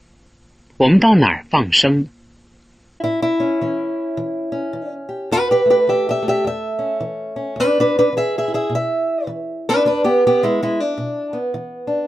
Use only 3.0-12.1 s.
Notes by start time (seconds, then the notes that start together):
3.04 A2 E4
3.22 E4
3.40 C#4
3.61 E3 C#4
4.17 E3
4.52 C#4
4.73 E3
5.09 G4
5.31 E2 G4 B4
5.51 G4 B4
5.66 A3
5.70 G4 B4
5.87 E3 G4 E5
6.09 G4 E5
6.22 A3
6.28 G4 E5
6.45 E2 E5
6.79 C#4
7.00 E3
7.36 C#4
7.56 E2 D4
7.60 B4
7.80 D4 B4
7.99 D4 B4
8.13 E3
8.17 G#4 E5
8.38 G#4 E5
8.48 E4
8.54 G#4 E5
8.70 B2
8.75 E5
9.27 E3
9.69 D4 B4
9.85 E2 D4 B4
10.04 B3 G4
10.27 B3 G4
10.43 G#3 E4
10.63 G#3 E4
10.80 D4
10.98 B2
11.33 B3
11.54 E3
11.87 D4